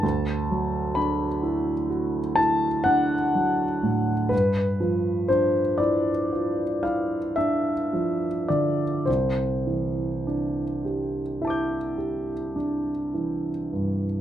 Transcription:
Already playing: A5
0.03 D2
0.51 F#3
0.95 D4 B5
1.43 E4
1.90 F#4
2.36 E4 A5
2.84 D4 F#5
3.35 F#3
3.83 A2
4.29 G2 B4
4.80 F3
5.28 D4 C5
5.78 E4 D5
6.32 F4
6.83 E4 F5
7.36 D4 E5
7.93 F3
8.48 D3 D5
9.05 C2 C5
9.67 E3
10.27 D4
10.85 G4
11.41 E4 E5 A5
11.47 D6 G6
11.98 G4
12.56 D4
13.14 E3
13.73 G2

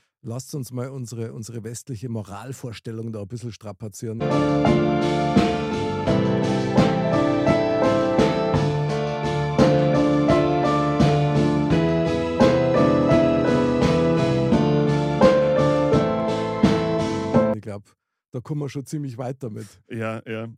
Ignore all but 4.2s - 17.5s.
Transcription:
Already playing: D3 F3 A3 C4 D4 F4 A4 C5 D5 F5 D6
4.30 D2 D4 F4 A4 D5, floor tom, hi-hat pedal, open hi-hat, tambourine
4.49 tambourine
4.65 D2 D3 F3 A3 D4 F4 A4 F5, kick, hi-hat pedal, open hi-hat, tambourine
5.01 D2 D4 F4 A4, hi-hat pedal, open hi-hat, tambourine
5.19 tambourine
5.36 D2 D3 A3 D4 F4 A4, kick, snare, hi-hat pedal, open hi-hat, tambourine
5.71 G1 D4 F4 A4, floor tom, hi-hat pedal, open hi-hat, tambourine
6.06 A1 A2 C3 E3 G3 C4 E4 A4 B4 E5 G5 A5, kick, hi-hat pedal, open hi-hat, tambourine
6.25 tambourine
6.42 A1 G3 C4 E4 A4, floor tom, hi-hat pedal, open hi-hat, tambourine
6.60 tambourine
6.76 A1 A2 E3 G3 C4 E4 A4 C5, kick, snare, hi-hat pedal, open hi-hat, tambourine
7.05 E5
7.11 A1 G3 C4 D4 E4 A4 D5, floor tom, hi-hat pedal, open hi-hat, tambourine
7.46 A1 G3 C4 E4 A4 E5, kick, hi-hat pedal, open hi-hat, tambourine
7.82 A1 G3 C4 E4 A4 C5, floor tom, hi-hat pedal, open hi-hat, tambourine
8.01 tambourine
8.18 A1 A2 E3 G3 C4 E4 A4, kick, snare, hi-hat pedal, open hi-hat, tambourine
8.53 D2 D4 F4 A4 D5 D6, kick, floor tom, hi-hat pedal, open hi-hat, tambourine
8.89 D3 A3 D4 F4 A4, hi-hat pedal, open hi-hat, tambourine
9.07 tambourine
9.23 D2 D4 F4 A4, floor tom, hi-hat pedal, open hi-hat, tambourine
9.58 D2 D3 F3 A3 C4 D4 F4 A4 C5, kick, snare, hi-hat pedal, open hi-hat, tambourine
9.77 snare
9.93 D2 D4 F4 A4 D5, floor tom, hi-hat pedal, open hi-hat, tambourine
9.97 D4
10.13 tambourine
10.28 D2 A3 D4 F4 A4 E5, kick, hi-hat pedal, open hi-hat, tambourine
10.63 D2 D4 F4 A4 D5, hi-hat pedal, open hi-hat, tambourine
10.67 D4
11.00 D2 D3 A3 D4 F4 A4, kick, snare, hi-hat pedal, open hi-hat, tambourine
11.35 D2 D3 F3 A3 D4 F4 A4, floor tom, hi-hat pedal, open hi-hat, tambourine
11.70 E2 E3 B3 E4 G#4 B4 E5 B5 E6, kick, hi-hat pedal, open hi-hat, tambourine
11.88 tambourine
12.05 E2 E4 G#4 B4, floor tom, hi-hat pedal, open hi-hat, tambourine
12.40 E2 C3 E3 B3 E4 G#4 B4 C5, kick, snare, hi-hat pedal, open hi-hat, tambourine
12.74 E2 E3 G#3 B3 D4 E4 G#4 B4 D5, floor tom, hi-hat pedal, open hi-hat, tambourine
13.09 E2 B3 E4 G#4 E5, kick, hi-hat pedal, open hi-hat, tambourine
13.14 B4
13.44 E2 B3 G#4 B4, floor tom, hi-hat pedal, open hi-hat, tambourine
13.49 E4
13.64 tambourine
13.81 E2 E3 B3 E4 G#4 B4, kick, snare, hi-hat pedal, open hi-hat, tambourine
14.17 C2 E4 G#4 B4, floor tom, hi-hat pedal, open hi-hat, tambourine
14.52 D2 D3 F3 A3 D4 F4 A4 D5 F5 D6, kick, hi-hat pedal, open hi-hat, tambourine
14.87 D2 D4 F4 A4, floor tom, hi-hat pedal, open hi-hat, tambourine
15.21 D2 D3 A3 C4 D4 F4 A4 C5, kick, snare, hi-hat pedal, open hi-hat, tambourine
15.40 snare
15.56 D2 D4 F4 A4 D5, floor tom, hi-hat pedal, open hi-hat, tambourine
15.60 D4
15.76 tambourine
15.92 A1 E3 A3 C4 E4 A4 C5 E5 C6, kick, hi-hat pedal, open hi-hat, tambourine
16.28 A1 A3 C4 E4 A4, hi-hat pedal, open hi-hat, tambourine
16.63 A1 A2 E3 A3 C4 E4 A4, kick, snare, hi-hat pedal, open hi-hat, tambourine
16.98 G1 A3 C4 E4 A4, floor tom, hi-hat pedal, open hi-hat, tambourine
17.33 A1 A2 A3 C4 E4 A4 C5, kick, closed hi-hat

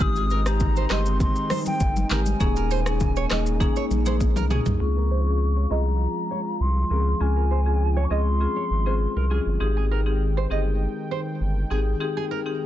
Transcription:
0.00 G#1 D#3 G#3 C4 D#4 G4 D#6, kick, low conga, shaker
0.16 G#4, shaker
0.30 A#4, shaker
0.46 G#3 C4 D#4 G4 A#5, cross-stick, shaker
0.60 kick, low conga, shaker
0.76 C5, shaker
0.90 G1 G#3 C4 D#4 G4 D#5 C6, cross-stick, clap, high conga, shaker
1.06 shaker
1.20 C6, kick, low conga, shaker
1.36 shaker
1.50 C5, cross-stick, open hi-hat, high conga, shaker
1.66 G5, high conga, shaker
1.80 G1, kick, shaker
1.96 high conga, shaker
2.10 G#1 G#3 C4 D#4 G4 A#4 G#5, clap, low conga, shaker
2.26 high conga, shaker
2.40 D#1 G#3 A#3 C#4 D#4 G#4, kick, low conga, shaker
2.56 A#4, shaker
2.71 C5, shaker
2.86 A#3 C#4 D#4 G#4, cross-stick, shaker
3.00 kick, low conga, shaker
3.16 C#5, shaker
3.30 D#1 A#3 C#4 D#4 G#4 D#5, cross-stick, clap, high conga, shaker
3.46 shaker
3.60 A#3 C#4 D#4 G#4, kick, low conga, shaker
3.76 C#5, shaker
3.91 A#1, high conga, shaker
4.06 A#3 C#4 D#4 G#4 C5, high conga, shaker
4.21 kick, high tom, shaker
4.36 C2 A#4, mid tom, high conga, shaker
4.50 A#3 C#4 D#4 G#4, mid tom, low conga, shaker
4.66 C2, floor tom, high conga, shaker
4.80 C#2 F3 G#3 C4 C#4 F4 G#4 C#6
4.97 A#4
5.11 C5
5.26 C4 C#4 F4 G#4
5.57 C#5
5.70 C2 C4 C#4 F4 G#4 D#5 A#5
6.31 C#5
6.60 C2 C6
6.90 C#2 C4 C#4 F4 G#4 A#4
7.20 C#2 C4 C#4 F4 G#4 G#5
7.37 A#4
7.51 C5
7.66 C4 C#4 F4 G#4
7.97 C#5
8.04 C#6
8.10 C#2 C4 C#4 F4 G#4 D#5 C6
8.40 C4 C#4 F4 G#4
8.56 C#5
8.71 G#1
8.86 C4 C#4 F4 G#4 C5
9.16 C2 A#4
9.30 C4 C#4 F4 G#4
9.46 G1
9.60 G#1 D#3 C4 D#4 G4 G#4 G5
9.77 G#4
9.91 A#4
10.06 C4 D#4 G4 G#4
10.37 C5
10.50 G1 C4 D#4 G4 G#4 D#5
11.11 C5
11.41 G1
11.70 G#1 C4 D#4 G4 G#4
12.00 C4 D#4 G4 G#4
12.17 G#4
12.31 A#4
12.46 C4 D#4 G4 G#4

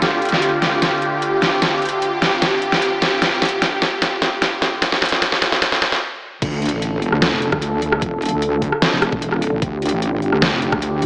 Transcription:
Already playing: D2 D3 F4
0.02 G4, snare, closed hi-hat
0.22 closed hi-hat
0.25 closed hi-hat
0.29 snare, closed hi-hat
0.42 closed hi-hat
0.62 snare, closed hi-hat
0.82 snare, closed hi-hat
1.02 closed hi-hat
1.22 closed hi-hat
1.42 snare, closed hi-hat
1.62 snare, closed hi-hat
1.82 closed hi-hat
1.85 closed hi-hat
1.89 closed hi-hat
2.02 closed hi-hat
2.22 snare, closed hi-hat
2.42 snare, closed hi-hat
2.62 closed hi-hat
2.72 snare
2.82 closed hi-hat
3.02 snare, closed hi-hat
3.22 snare, closed hi-hat
3.42 snare, closed hi-hat
3.45 closed hi-hat
3.49 closed hi-hat
3.62 snare, closed hi-hat
3.82 snare, closed hi-hat
4.02 snare, closed hi-hat
4.22 snare, closed hi-hat
4.42 snare, closed hi-hat
4.62 snare, closed hi-hat
4.82 snare, closed hi-hat
4.92 snare
5.02 snare, closed hi-hat
5.05 closed hi-hat
5.09 snare, closed hi-hat
5.22 snare, closed hi-hat
5.32 snare
5.42 snare, closed hi-hat
5.52 snare
5.62 snare, closed hi-hat
5.72 snare
5.82 snare, closed hi-hat
5.92 snare
6.42 D2 D3 D4 F4 A4, kick, closed hi-hat, crash
6.62 closed hi-hat
6.65 closed hi-hat
6.69 A1, closed hi-hat
6.82 closed hi-hat
7.02 open hi-hat
7.12 D2, cross-stick
7.22 D2, snare, closed hi-hat
7.32 F1
7.42 closed hi-hat
7.52 D2, kick, cross-stick
7.62 closed hi-hat
7.82 D2, open hi-hat
7.92 cross-stick
8.02 E1, kick, closed hi-hat
8.22 closed hi-hat
8.25 closed hi-hat
8.29 D2, closed hi-hat
8.42 closed hi-hat
8.62 kick, open hi-hat
8.72 cross-stick
8.82 snare, closed hi-hat
8.92 F1
9.02 cross-stick, closed hi-hat
9.12 E1, kick
9.22 closed hi-hat
9.32 cross-stick
9.42 open hi-hat
9.52 A1
9.62 D2 G4, kick, closed hi-hat
9.82 closed hi-hat
9.86 closed hi-hat
9.89 A1, closed hi-hat
10.02 closed hi-hat
10.22 open hi-hat
10.32 D2, cross-stick
10.42 D2, snare, closed hi-hat
10.52 F1
10.62 closed hi-hat
10.72 D2, kick, cross-stick
10.82 closed hi-hat
11.02 D2, open hi-hat

